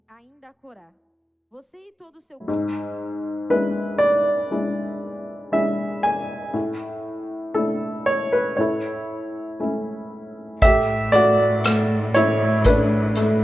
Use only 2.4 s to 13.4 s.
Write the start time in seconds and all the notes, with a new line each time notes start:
Already playing: F#3 A3 A4
2.48 G#2
3.50 G#3 D4 E4 B4
3.98 D5
4.51 G#3 D4 E4
5.52 G#3 D4 E4 E5
6.03 G#5
6.53 A2
7.54 A3 D4 E4 A4
8.06 C#5
8.33 B4
8.57 A2 E4 A4 C#5
9.60 A3 C#4 E4
10.61 A2 A3 G4 E5, kick, closed hi-hat
11.12 A3 F#4 D5, closed hi-hat
11.64 A3, cross-stick, closed hi-hat
12.14 A3 E4 C#5, closed hi-hat
12.64 A3 D4 B4, kick, closed hi-hat
13.15 A3, closed hi-hat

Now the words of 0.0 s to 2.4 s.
ainda a Corá: Você e todo o seu